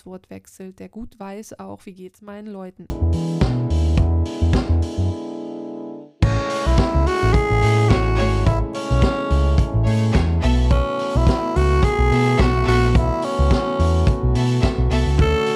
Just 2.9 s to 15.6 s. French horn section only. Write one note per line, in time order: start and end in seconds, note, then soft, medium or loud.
2.90 6.05 D3 medium
2.90 6.05 G#3 medium
2.90 6.05 B3 medium
2.90 6.05 E4 medium
6.22 10.39 C#3 medium
6.22 10.39 G#3 medium
6.22 15.15 A3 medium
6.22 10.39 E4 medium
10.42 15.15 E3 medium
10.42 15.15 B3 medium
10.42 15.55 F#4 medium
15.20 15.55 D3 medium
15.20 15.55 A3 medium
15.20 15.55 C#4 medium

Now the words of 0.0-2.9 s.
Wort wechselt, der gut weiß auch, wie geht es meinen Leuten